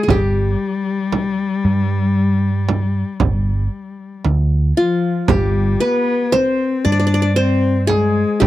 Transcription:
0.03 qanun G#4
0.08 picked electric bass G1, cello G3, qanun G4, frame drum
1.13 frame drum
1.65 picked electric bass G2
2.69 frame drum
3.20 picked electric bass G1, frame drum
4.25 picked electric bass D2, frame drum
4.77 cello F3, qanun F4
5.28 picked electric bass G1, cello G3, qanun G4, frame drum
5.80 cello B3, qanun B4
6.32 cello C4, qanun C5, frame drum
6.84 picked electric bass G2, cello D4, qanun D5
6.92 qanun D5
7.00 qanun D5
7.07 qanun D5
7.14 qanun D5
7.22 qanun D5
7.36 cello C4, qanun C5
7.87 cello G#3, qanun G#4, frame drum
8.40 picked electric bass G1, cello G3, qanun G4, frame drum

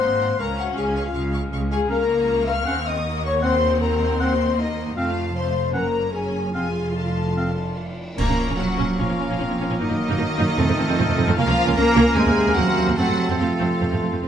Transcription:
Already playing: clarinet A#3, french horn section C5, oboe F#5, flute section C6, violin section C6
0.01 double bass section G#1, cello section G#2, viola section C4, violin section F#5 A#5
0.21 violin section F#5 A#5
0.39 cello section C#2, double bass section C#2, clarinet C#4, viola section C#4, french horn section A#4, violin section F5 A#5 C#6, oboe F5, flute section A#5
0.58 french horn section F#4, violin section F5 F#5 C#6, flute section F#5
0.76 cello section C#2, double bass section C#2, french horn section G#4, violin section F5 G#5 C#6, flute section G#5
0.96 violin section F5 C#6
1.04 french horn section F4, violin section F5, flute section F5
1.14 cello section C#2, double bass section C#2, viola section G#3, violin section F5 C#6
1.33 violin section F5 C#6
1.52 cello section C#2, double bass section C#2, violin section F5 C#6
1.70 french horn section G#4, violin section F5 G#5 C#6, flute section G#5
1.89 cello section C#2, double bass section C#2, viola section A#3, clarinet C#4, french horn section A#4, oboe F5, violin section F5 A#5 C#6, flute section A#5
2.47 french horn section F5, flute section F6, violin section F6
2.66 double bass section D#2, cello section D#2, viola section C4, clarinet C#4, oboe F#5, violin section F#5
2.86 french horn section D#5, flute section D#6, violin section D#6
3.05 viola section A#3
3.24 french horn section C#5, flute section C#6, violin section C#6
3.42 viola section C4, clarinet C4, french horn section C5, oboe F#5, violin section C6, flute section C6
3.80 french horn section A#4, flute section A#5, violin section A#5
4.19 clarinet C4, french horn section C5, oboe F#5, violin section C6, flute section C6
4.58 viola section A#3, french horn section D#4, violin section D#5, flute section D#5
4.96 double bass section F1, cello section F2, viola section A3, clarinet C4, french horn section F4, violin section F5 A5, oboe F5, flute section F5
5.35 viola section A3, french horn section C5, flute section C6, violin section C6
5.73 double bass section F#1, cello section F#2, viola section A#3, clarinet C#4, french horn section A#4, violin section C#5 A#5, oboe F#5, flute section A#5
6.12 viola section C#4, french horn section G#4, flute section G#5, violin section G#5
6.54 double bass section F1, cello section F2, clarinet C4, viola section F4, french horn section G#4, oboe F5, violin section F5 G#5 C6, flute section G#5
6.95 french horn section A4, flute section A5, violin section A5
7.36 clarinet C4, oboe F5
8.17 double bass section A#1, trombone section F3 C#4, clarinet A#3, cello section A#3, viola section C#4, french horn section A#4, violin section A#4 A#5, oboe A#4, flute section C#6, concert bass drum, crash
8.28 double bass section A#1, viola section C#4
8.48 double bass section A#1, viola section C#4
8.58 double bass section A#1, cello section F#3, viola section C#4, french horn section F#4, violin section F#4 F#5
8.78 double bass section A#1, viola section C#4
8.98 double bass section A#1, trombone section F3 C#4, cello section F3, viola section C#4, french horn section F4, violin section F4 F5
9.09 double bass section A#1, viola section C#4
9.19 double bass section A#1, viola section C#4
9.29 double bass section A#1, viola section C#4
9.39 double bass section A#1, trombone section C4, viola section C#4
9.49 double bass section A#1, viola section C#4
9.59 double bass section A#1, viola section C#4
9.70 double bass section A#1, viola section C#4
9.79 double bass section F#2, cello section D#3, trombone section F#3 A#3, viola section A#3 D#4, violin section D#4 D#5, french horn section D#4, flute section D#6
9.89 double bass section F#2, viola section A#3 D#4
10.08 double bass section F#2, viola section A#3 D#4
10.18 double bass section F#2, viola section A#3 D#4
10.38 double bass section F#2, viola section A#3 D#4
10.58 double bass section F2, trombone section F3 A3, viola section A3 C4, clarinet C4, oboe A4, flute section F6
10.68 double bass section F2, viola section A3 C4
10.78 double bass section F2, viola section A3 C4
10.88 double bass section F2, viola section A3 C4
10.98 double bass section F2, viola section A3 C4
11.08 double bass section F2, viola section A3 C4
11.17 double bass section F2, viola section A3 C4
11.27 double bass section F2, viola section A3 C4
11.37 double bass section C#2, cello section F3, trombone section F3 A#3, viola section A#3 C#4, clarinet C#4, french horn section F4, violin section F4 F5, oboe A#4
11.47 double bass section C#2, viola section A#3 C#4
11.66 double bass section C#2, viola section A#3 C#4
11.76 double bass section C#2, trombone section F3 A#3, cello section A#3, viola section A#3 C#4, french horn section A#4, violin section A#4 A#5
11.96 double bass section C#2, viola section A#3 C#4
12.15 double bass section D#2, trombone section C3 A#3, cello section G#3, viola section A#3 C4, violin section G#4 G#5, french horn section G#4, flute section C6
12.26 double bass section D#2, viola section A#3 C4
12.36 double bass section D#2, viola section A#3 C4
12.46 double bass section D#2, viola section A#3 C4
12.55 double bass section D#2, trombone section C3 A#3, cello section F#3, viola section A#3 C4, french horn section F#4, violin section F#4 F#5
12.67 double bass section D#2, viola section A#3 C4
12.77 double bass section D#2, viola section A#3 C4
12.88 double bass section D#2, viola section A#3 C4
12.96 double bass section F2, trombone section C3 A3, cello section F#3, viola section A3 C4, clarinet C4, violin section F#4 F#5, french horn section F#4, oboe A4
13.08 double bass section F2, viola section A3 C4
13.29 double bass section F2, viola section A3 C4
13.38 double bass section F2, trombone section C3 A3, cello section F3, viola section A3 C4, french horn section F4, violin section F4 F5
13.60 double bass section F2, viola section A3 C4
13.80 double bass section F2, viola section A3 C4
13.91 double bass section F2, viola section A3 C4
14.01 double bass section F2, viola section A3 C4
14.11 double bass section F2, viola section A3 C4
14.22 double bass section F2, viola section A3 C4

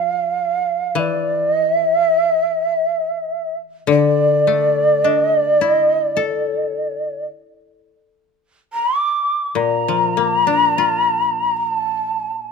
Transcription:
Already playing: koto F3, shakuhachi F5
0.95 koto E3, shakuhachi D5
1.45 shakuhachi D#5
1.75 shakuhachi E5
3.87 koto D3, shakuhachi D5
4.47 koto A3
5.04 koto D4
5.09 shakuhachi D#5
5.40 shakuhachi D5
5.61 koto E4
5.75 shakuhachi D#5
6.07 shakuhachi D5
6.17 koto A4
8.73 shakuhachi A#5
8.99 shakuhachi D6
9.55 koto A#2, shakuhachi A#5
9.88 koto F3
10.17 koto A#3
10.47 koto D4
10.78 koto F4
11.56 shakuhachi A#5
11.69 shakuhachi A5

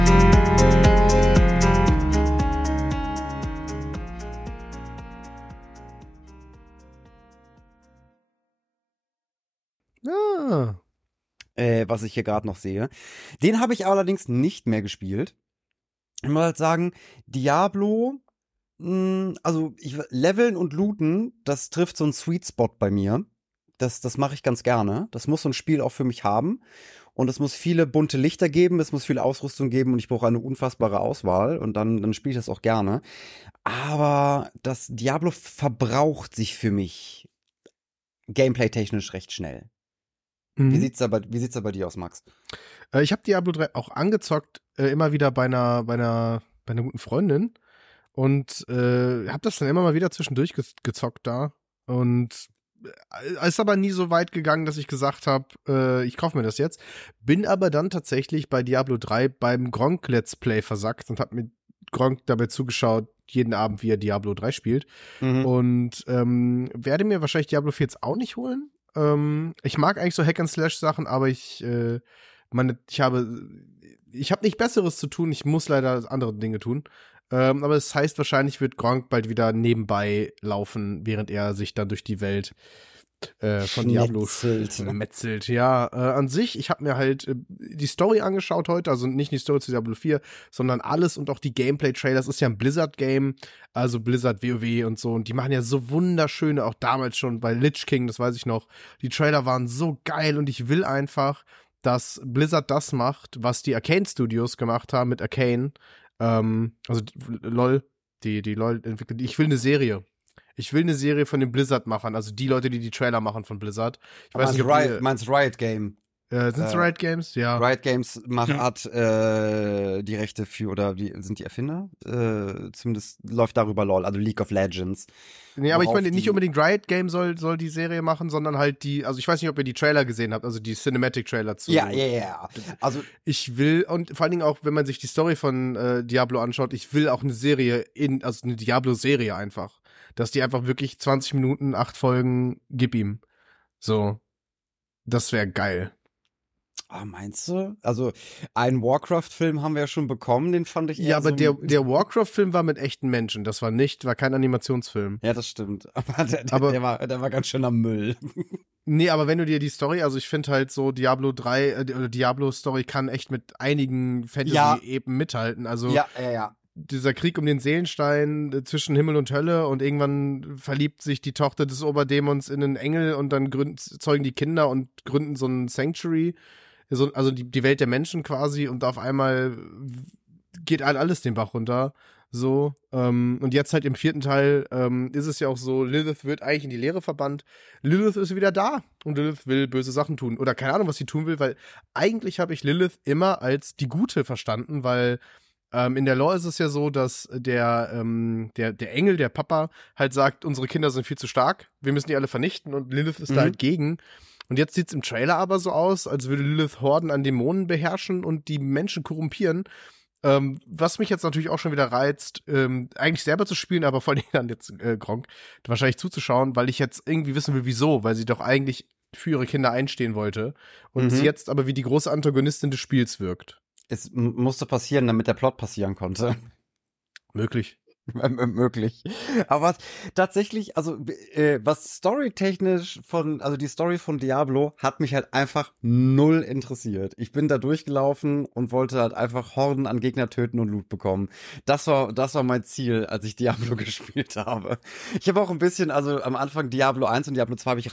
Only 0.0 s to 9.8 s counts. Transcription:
Already playing: detuned saw bass F1, upright piano F3
0.06 upright piano G3, shaker
0.20 shaker
0.33 upright piano G#3, kick, shaker
0.45 shaker
0.58 upright piano C4, shaker
0.71 shaker
0.84 upright piano G#3, kick, shaker
0.97 shaker
1.09 upright piano C4, shaker
1.22 shaker
1.35 upright piano F3, kick, shaker
1.48 shaker
1.61 upright piano G3, shaker
1.74 shaker
1.87 detuned saw bass C#2, upright piano D#3, kick, shaker
2.00 shaker
2.13 upright piano G#3, shaker
2.26 shaker
2.39 upright piano C#4, kick, shaker
2.52 shaker
2.65 upright piano D#4, shaker
2.78 shaker
2.91 upright piano C#4, kick, shaker
3.04 shaker
3.16 upright piano D#4, shaker
3.29 shaker
3.42 upright piano D#3, kick, shaker
3.55 shaker
3.68 upright piano G#3, shaker
3.81 shaker
3.94 detuned saw bass A#1, upright piano F3, kick, shaker
4.07 shaker
4.20 upright piano G#3, shaker
4.33 shaker
4.46 upright piano A#3, kick, shaker
4.59 shaker
4.72 upright piano C#4, shaker
4.85 shaker
4.98 upright piano A#3, kick, shaker
5.11 shaker
5.24 upright piano C#4, shaker
5.37 shaker
5.50 upright piano F3, kick, shaker
5.63 shaker
5.76 upright piano G#3, shaker
5.89 shaker
6.01 detuned saw bass C2, upright piano D#3, kick, shaker
6.14 shaker
6.27 upright piano G3, shaker
6.40 shaker
6.53 upright piano A#3, kick, shaker
6.67 shaker
6.79 upright piano C4, shaker
6.93 shaker
7.05 upright piano A#3, kick, shaker
7.19 shaker
7.31 upright piano C4, shaker
7.44 shaker
7.56 upright piano A#3, kick, shaker
7.70 shaker
7.82 upright piano C4, shaker
7.96 shaker

